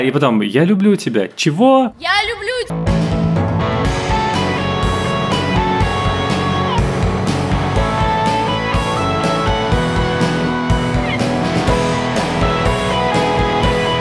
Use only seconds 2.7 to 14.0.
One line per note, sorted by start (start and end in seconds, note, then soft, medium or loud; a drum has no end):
2.70 2.83 A1 medium
2.70 2.85 A2 medium
2.70 2.85 E3 medium
2.70 2.81 E4 medium
2.70 2.82 A4 medium
2.70 2.82 E5 medium
2.86 3.06 A1 medium
2.86 3.09 A2 medium
2.86 3.09 E3 medium
2.86 3.06 E4 medium
2.86 3.06 A4 medium
2.86 3.06 C#5 loud
2.86 kick loud
2.86 snare medium
3.00 snare soft
3.10 3.31 A1 medium
3.10 3.34 A2 medium
3.10 3.34 E3 medium
3.10 3.31 E4 medium
3.10 3.31 A4 medium
3.10 3.31 E5 medium
3.10 kick medium
3.24 kick soft
3.35 3.55 A1 medium
3.35 3.58 A2 medium
3.35 3.58 E3 medium
3.35 3.55 E4 medium
3.35 3.56 A4 medium
3.35 3.56 C#5 loud
3.35 mid tom medium
3.48 mid tom medium
3.59 3.80 F1 medium
3.59 3.83 A2 medium
3.59 3.83 E3 medium
3.59 3.84 A3 medium
3.59 3.80 E4 medium
3.59 3.80 A4 medium
3.59 3.80 C#5 medium
3.59 floor tom medium
3.73 floor tom medium
3.82 4.01 F#1 medium
3.82 5.54 F#2 medium
3.82 5.54 C#3 medium
3.82 5.55 F#3 medium
3.82 5.56 A3 medium
3.82 5.55 C#4 medium
3.82 5.54 F#4 medium
3.82 kick loud
3.82 crash medium
4.09 4.26 C#2 medium
4.09 4.35 A4 medium
4.09 kick medium
4.33 4.51 F#1 loud
4.33 4.60 B4 medium
4.33 snare loud
4.33 open hi-hat medium
4.57 4.75 F#1 medium
4.57 5.30 F#2 medium
4.57 5.31 C#3 medium
4.57 5.31 F#3 medium
4.57 5.33 A3 medium
4.57 5.34 C#4 medium
4.57 5.30 F#4 medium
4.57 5.05 C#5 loud
4.83 4.99 F#1 medium
4.83 kick loud
4.83 open hi-hat medium
5.06 5.24 E1 medium
5.06 5.29 C#5 medium
5.31 5.48 F#1 medium
5.31 5.79 F#2 medium
5.31 5.80 C#3 medium
5.31 5.80 F#3 medium
5.31 5.82 A3 medium
5.31 5.82 C#4 medium
5.31 5.81 F#4 medium
5.31 5.57 B4 medium
5.31 snare loud
5.31 open hi-hat medium
5.55 5.73 F#1 medium
5.55 5.79 F#2 medium
5.55 5.80 C#3 medium
5.55 5.80 F#3 medium
5.55 5.82 A3 medium
5.55 5.82 C#4 medium
5.55 5.79 F#4 medium
5.55 5.80 A4 medium
5.55 kick medium
5.80 5.97 F#1 medium
5.80 7.50 F#2 medium
5.80 7.51 C#3 medium
5.80 7.51 F#3 medium
5.80 7.51 A3 medium
5.80 7.50 C#4 loud
5.80 7.49 F#4 medium
5.80 6.76 C#5 medium
5.80 kick loud
5.80 open hi-hat soft
6.05 6.21 F#1 medium
6.05 kick medium
6.30 6.63 F#1 medium
6.30 snare loud
6.30 open hi-hat soft
6.53 7.27 F#2 medium
6.53 7.27 C#3 medium
6.53 7.27 F#3 medium
6.53 7.26 A3 medium
6.53 7.26 C#4 medium
6.53 7.26 F#4 medium
6.78 6.95 F#1 medium
6.78 kick loud
6.78 open hi-hat medium
7.03 7.19 F#1 medium
7.03 kick medium
7.27 7.44 F#1 medium
7.27 7.75 F#2 medium
7.27 7.75 C#3 medium
7.27 7.75 F#3 medium
7.27 7.75 A3 medium
7.27 7.76 C#4 medium
7.27 7.77 F#4 medium
7.27 snare loud
7.27 open hi-hat medium
7.50 7.68 F#1 medium
7.50 7.76 F#2 medium
7.50 7.74 C#3 medium
7.50 7.75 F#3 medium
7.50 7.75 A3 medium
7.50 7.75 C#4 medium
7.50 7.74 F#4 medium
7.50 kick medium
7.75 7.92 A1 medium
7.75 9.46 A2 medium
7.75 9.49 E3 medium
7.75 9.47 A3 medium
7.75 9.46 C#4 medium
7.75 7.96 E4 loud
7.75 7.96 A4 loud
7.75 9.45 A4 medium
7.75 7.96 C#5 loud
7.75 kick loud
7.75 open hi-hat medium
7.98 8.18 E1 medium
7.98 8.21 E4 medium
7.98 8.48 A4 medium
7.98 8.21 A4 medium
7.98 8.21 C#5 loud
7.98 kick medium
8.25 8.42 A1 medium
8.25 8.45 E4 medium
8.25 8.46 A4 medium
8.25 8.46 C#5 medium
8.25 snare loud
8.25 open hi-hat medium
8.48 8.66 A1 medium
8.48 9.20 A2 medium
8.48 9.22 E3 medium
8.48 9.22 A3 medium
8.48 9.22 C#4 medium
8.48 8.70 E4 medium
8.48 9.21 A4 medium
8.48 8.70 A4 medium
8.48 8.74 B4 medium
8.48 8.70 C#5 medium
8.72 8.91 A1 medium
8.72 8.94 E4 medium
8.72 8.95 A4 medium
8.72 8.97 C#5 medium
8.72 kick loud
8.72 open hi-hat medium
8.76 8.95 B4 medium
8.97 9.15 F#1 medium
8.97 9.19 E4 medium
8.97 9.19 A4 medium
8.97 9.19 B4 medium
8.97 9.20 E5 medium
9.21 9.40 A1 medium
9.21 9.70 A2 medium
9.21 9.73 E3 medium
9.21 9.71 A3 medium
9.21 9.71 C#4 medium
9.21 9.42 E4 medium
9.21 9.43 A4 medium
9.21 9.71 A4 medium
9.21 9.43 C#5 loud
9.21 9.48 E5 loud
9.21 snare loud
9.21 open hi-hat medium
9.46 9.64 A1 loud
9.46 9.71 A2 medium
9.46 9.71 E3 medium
9.46 9.71 A3 medium
9.46 9.71 C#4 medium
9.46 9.68 E4 medium
9.46 9.70 A4 medium
9.46 9.68 C#5 medium
9.46 11.14 F#5 loud
9.46 kick medium
9.70 9.89 E1 medium
9.70 11.41 E2 medium
9.70 11.42 B2 medium
9.70 11.42 E3 medium
9.70 11.42 B3 medium
9.70 9.91 E4 loud
9.70 11.42 E4 medium
9.70 9.92 F#4 medium
9.70 11.41 F#4 medium
9.70 9.92 B4 loud
9.70 kick loud
9.70 open hi-hat medium
9.95 10.13 E1 medium
9.95 10.16 E4 loud
9.95 10.16 F#4 medium
9.95 10.16 B4 loud
9.95 kick medium
10.20 10.53 E1 loud
10.20 10.41 E4 medium
10.20 10.41 F#4 medium
10.20 10.41 B4 loud
10.20 snare loud
10.20 open hi-hat soft
10.45 11.17 E2 medium
10.45 11.17 B2 medium
10.45 11.18 E3 medium
10.45 11.18 B3 medium
10.45 10.65 E4 medium
10.45 11.18 E4 medium
10.45 11.18 F#4 medium
10.45 10.66 F#4 medium
10.45 10.66 B4 medium
10.70 10.86 E1 medium
10.70 10.90 E4 medium
10.70 10.90 F#4 medium
10.70 10.90 B4 loud
10.70 kick loud
10.70 open hi-hat medium
10.94 11.11 E1 medium
10.94 11.15 E4 medium
10.94 11.15 F#4 medium
10.94 11.15 D5 loud
10.94 kick medium
11.18 11.36 E1 medium
11.18 11.66 E2 medium
11.18 11.66 B2 medium
11.18 11.67 E3 medium
11.18 11.67 B3 medium
11.18 11.39 E4 loud
11.18 11.67 E4 medium
11.18 11.39 F#4 loud
11.18 11.68 F#4 medium
11.18 11.39 C#5 loud
11.18 snare loud
11.18 open hi-hat medium
11.42 11.67 E1 loud
11.42 11.66 E2 medium
11.42 11.66 B2 medium
11.42 11.67 E3 medium
11.42 11.67 B3 medium
11.42 11.67 E4 medium
11.42 11.63 E4 medium
11.42 11.66 F#4 medium
11.42 11.63 F#4 medium
11.42 11.64 B4 medium
11.42 snare medium
11.56 snare medium
11.67 11.88 E1 medium
11.67 12.65 E2 medium
11.67 12.17 B2 medium
11.67 11.95 E3 medium
11.67 14.01 G#3 medium
11.67 11.94 G#3 medium
11.67 14.01 B3 medium
11.67 11.93 B3 medium
11.67 14.01 E4 medium
11.67 11.88 E4 loud
11.67 11.91 E4 medium
11.67 11.88 G#4 loud
11.67 14.01 B4 medium
11.67 11.88 B4 loud
11.67 kick loud
11.67 crash loud
11.67 cowbell medium
11.92 12.13 E1 loud
11.92 12.15 E3 medium
11.92 12.16 G#3 medium
11.92 12.17 B3 medium
11.92 12.18 E4 medium
11.92 12.12 E4 medium
11.92 12.13 G#4 medium
11.92 12.13 B4 loud
12.15 12.37 E1 medium
12.15 12.67 E3 medium
12.15 12.66 G#3 medium
12.15 12.67 B3 medium
12.15 12.36 E4 medium
12.15 12.68 E4 medium
12.15 12.36 G#4 medium
12.15 12.37 B4 loud
12.15 snare loud
12.15 open hi-hat medium
12.15 cowbell medium
12.41 12.61 E1 loud
12.41 13.62 E2 medium
12.41 13.63 B2 medium
12.41 13.66 E3 medium
12.41 12.61 E4 medium
12.41 12.61 G#4 medium
12.41 12.61 C#5 medium
12.41 12.65 E5 loud
12.41 kick medium
12.65 13.06 B1 medium
12.65 13.15 E2 medium
12.65 13.15 B2 loud
12.65 12.92 E3 loud
12.65 12.90 G#3 medium
12.65 12.89 B3 loud
12.65 12.85 E4 medium
12.65 12.89 E4 loud
12.65 12.86 G#4 loud
12.65 12.86 B4 loud
12.65 12.91 C#5 medium
12.65 kick medium
12.65 open hi-hat medium
12.65 cowbell medium
12.89 13.14 E3 medium
12.89 13.14 G#3 medium
12.89 13.15 B3 medium
12.89 13.17 E4 medium
12.89 13.10 E4 medium
12.89 13.10 G#4 medium
12.89 13.11 B4 medium
12.89 13.10 B4 medium
12.89 cowbell medium
13.12 13.41 E3 medium
13.12 13.40 G#3 medium
13.12 13.35 E4 medium
13.12 13.37 G#4 medium
13.12 13.35 G#4 medium
13.12 13.35 B4 medium
13.12 snare loud
13.12 open hi-hat medium
13.12 cowbell medium
13.16 13.36 E1 medium
13.16 13.39 B3 medium
13.16 13.38 E4 medium
13.38 13.59 E1 medium
13.38 13.64 E3 soft
13.38 13.63 G#3 medium
13.38 13.64 B3 medium
13.38 13.65 E4 medium
13.38 13.59 E4 medium
13.38 13.61 G#4 medium
13.38 13.59 G#4 medium
13.38 13.60 B4 medium
13.38 kick medium
13.62 14.01 E1 medium
13.62 14.01 E2 medium
13.62 14.01 B2 medium
13.62 13.90 E3 medium
13.62 13.88 G#3 medium
13.62 13.87 B3 loud
13.62 13.83 E4 loud
13.62 13.87 E4 loud
13.62 13.84 G#4 loud
13.62 13.85 B4 loud
13.62 13.84 B4 loud
13.62 kick loud
13.62 open hi-hat medium
13.62 cowbell loud
13.87 14.01 E3 medium
13.87 14.01 G#3 medium
13.87 14.01 B3 medium
13.87 14.01 E4 medium
13.87 14.01 G#4 medium
13.87 14.01 B4 medium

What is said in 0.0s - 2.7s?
и потом «Я люблю тебя». Чего? Я люблю